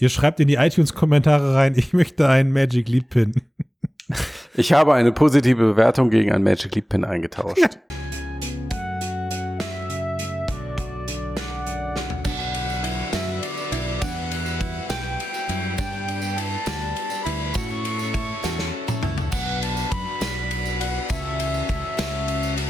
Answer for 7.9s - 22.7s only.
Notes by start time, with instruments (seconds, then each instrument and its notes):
Already playing: fingered electric bass C#2, steel-string acoustic guitar F3 B3 C#4 F4, accordion G#5
8.12 steel-string acoustic guitar C#3, closed hi-hat
8.42 steel-string acoustic guitar B3, closed hi-hat
8.71 steel-string acoustic guitar F#2 F#3 A3 C#4 F#4, fingered electric bass F#2, accordion F#5, kick, closed hi-hat
9.01 steel-string acoustic guitar F#4, closed hi-hat
9.30 steel-string acoustic guitar F#3 C#4, accordion F#5, closed hi-hat
9.60 accordion E5, snare, closed hi-hat
9.88 steel-string acoustic guitar C#3, closed hi-hat
10.18 steel-string acoustic guitar A3, closed hi-hat
10.48 fingered electric bass B1, steel-string acoustic guitar B2 D3 F#3 D4 F#4, accordion D5, kick, closed hi-hat
10.78 steel-string acoustic guitar F#4, kick, closed hi-hat
11.07 steel-string acoustic guitar D3 D4, closed hi-hat
11.36 accordion D5 F#5, snare, closed hi-hat
11.66 steel-string acoustic guitar F#2, closed hi-hat
11.96 steel-string acoustic guitar F#3, snare
12.10 floor tom
12.24 fingered electric bass B1, twelve-string acoustic guitar B2 F#3 B3 D4 F#4, five-string banjo D4, brass ensemble F#4 B4 D5 B5, accordion F#5, kick, crash, tambourine
12.39 twelve-string acoustic guitar B3 D4 F#4, tambourine
12.54 ride
12.68 twelve-string acoustic guitar B3 D4 F#4, tambourine
12.83 twelve-string acoustic guitar F#3 B3 D4 F#4, five-string banjo E4, ride
13.13 fingered electric bass F#2, twelve-string acoustic guitar B2 F#3 B3 D4 F#4, five-string banjo F#4, accordion E5, snare, ride, tambourine
13.28 twelve-string acoustic guitar B3 D4 F#4, tambourine
13.41 accordion D5, ride, tambourine
13.57 twelve-string acoustic guitar B3 D4 F#4, tambourine
13.71 fingered electric bass B1, twelve-string acoustic guitar F#3 B3 D4 F#4, five-string banjo E4, ride
14.01 fingered electric bass E2, twelve-string acoustic guitar E3 G3 B3 E4 F#4, brass ensemble G3 E5, five-string banjo D4, accordion F#5, kick, ride, tambourine
14.16 twelve-string acoustic guitar B3 E4 F#4, tambourine
14.31 ride
14.45 twelve-string acoustic guitar B3 E4 F#4, tambourine
14.60 twelve-string acoustic guitar G3 B3 E4 F#4, five-string banjo E4, kick, ride
14.89 fingered electric bass B1, twelve-string acoustic guitar E3 G3 B3 E4 F#4, five-string banjo G4, accordion G5, snare, ride, tambourine
15.04 twelve-string acoustic guitar B3 E4 F#4
15.19 ride, tambourine
15.33 twelve-string acoustic guitar B3 E4 F#4, tambourine
15.47 fingered electric bass F#2, twelve-string acoustic guitar G3 B3 E4 F#4, five-string banjo E4, ride, tambourine
15.77 twelve-string acoustic guitar G2 D3 G3 B3 D4 G4, fingered electric bass G2, five-string banjo D4, brass ensemble B4 D5 B5, accordion G5, kick, ride, tambourine
15.91 twelve-string acoustic guitar G3 B3 D4 G4, tambourine
16.08 ride
16.21 twelve-string acoustic guitar G3 B3 D4 G4, tambourine
16.36 twelve-string acoustic guitar G3 B3 D4 G4, five-string banjo E4, accordion A5, ride
16.66 fingered electric bass D2, twelve-string acoustic guitar G2 D3 G3 B3 D4 G4, five-string banjo F#4, snare, ride, tambourine
16.80 twelve-string acoustic guitar G3 B3 D4 G4, tambourine
16.96 ride, tambourine
17.09 twelve-string acoustic guitar G3 B3 D4 G4, tambourine
17.24 fingered electric bass D2, twelve-string acoustic guitar G3 B3 D4 G4, five-string banjo E4, accordion B5, ride
17.54 twelve-string acoustic guitar A2 E3 A3 C#4 E4 A4, fingered electric bass A2, brass ensemble E4 A4 C#5 A5, five-string banjo F#4, accordion C#6, kick, ride, tambourine
17.69 twelve-string acoustic guitar A3 C#4 E4 A4, tambourine
17.84 ride, tambourine
17.98 twelve-string acoustic guitar A3 C#4 E4 A4, tambourine
18.13 twelve-string acoustic guitar A3 C#4 E4 A4, five-string banjo E4, kick, ride, tambourine
18.43 fingered electric bass E2, twelve-string acoustic guitar A2 E3 A3 C#4 E4 A4, five-string banjo F#4, snare, tambourine
18.58 twelve-string acoustic guitar A3 C#4 E4 A4, snare
18.87 twelve-string acoustic guitar A3 C#4 E4 A4, mid tom, tambourine
19.01 fingered electric bass C#2, twelve-string acoustic guitar A3 C#4 E4 A4, five-string banjo E4, mid tom, tambourine
19.18 floor tom, tambourine
19.31 fingered electric bass B1, twelve-string acoustic guitar B2 F#3 B3 D4 F#4, brass ensemble F#4 B4 D5 B5, accordion F#5, kick, crash, tambourine
19.62 accordion A5, ride, tambourine
19.77 tambourine
19.90 fingered electric bass F#2, twelve-string acoustic guitar F#3 B3 D4 F#4, accordion B5, kick, ride
20.20 fingered electric bass B1, twelve-string acoustic guitar B2 F#3 B3 D4 F#4, snare, ride, tambourine
20.51 ride
20.66 tambourine
20.80 twelve-string acoustic guitar B3 D4 F#4, accordion F#5, ride
21.08 fingered electric bass C#2, twelve-string acoustic guitar C#3 E3 A3 C#4 F#4, brass ensemble C#5 E5 A5, accordion E5, kick, ride, tambourine
21.39 ride, tambourine
21.54 tambourine
21.67 fingered electric bass C#2, twelve-string acoustic guitar E3 A3 C#4 F#4, kick, ride
21.97 fingered electric bass C#2, twelve-string acoustic guitar C#3 E3 A3 C#4 F#4, snare, ride, tambourine
22.28 ride
22.43 tambourine
22.56 twelve-string acoustic guitar A3 C#4 F#4, ride